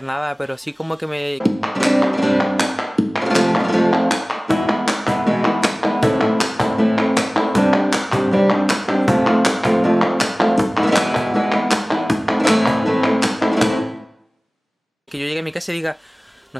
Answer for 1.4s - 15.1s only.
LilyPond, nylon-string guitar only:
\new Staff \with { instrumentName = "Nylon-string guitar" } { \time 4/4 \key a \minor \tempo 4 = 158 r4 <g, c g c' d' g'>8 <g c' d' g'>8 <g, c g c' d' g'>8 <g c' d' g'>8 r4 | r4 <f, c f a c' f'>8 <f a c' f'>8 <f, c f a c' f'>8 <f a c' f'>8 r4 | <e, b, e gis b e'>8 <e gis b e'>8 r8 <e gis b e'>8 <e, b, e gis b e'>8 <e gis b e'>8 r8 <e gis b e'>8 | <a, e a c' e'>8 <a c' e'>8 r8 <a c' e'>8 <a, e a c' e'>8 <a c' e'>8 r8 <a c' e'>8 |
<g, c g c' d' g'>8 <g c' d' g'>8 r8 <g c' d' g'>8 <g, c g c' d' g'>8 <g c' d' g'>8 r8 <g c' d' g'>8 | <f, c f a c' f'>8 <f a c' f'>8 r8 <f a c' f'>8 <f, c f a c' f'>8 <f a c' f'>8 r8 <f a c' f'>8 | r8 <e gis b e'>8 <e, b, e gis b e'>4 <e, b, e gis b e'>8 <e gis b e'>8 r8 <e gis b e'>8 | r8 <a c' e'>8 <a, e a c' e'>4 <a, e a c' e'>8 <a c' e'>8 r8 <a c' e'>8 |
<a, e a c' e'>8 r2. r8 | }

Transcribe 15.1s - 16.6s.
que yo llegue a mi casa y diga, no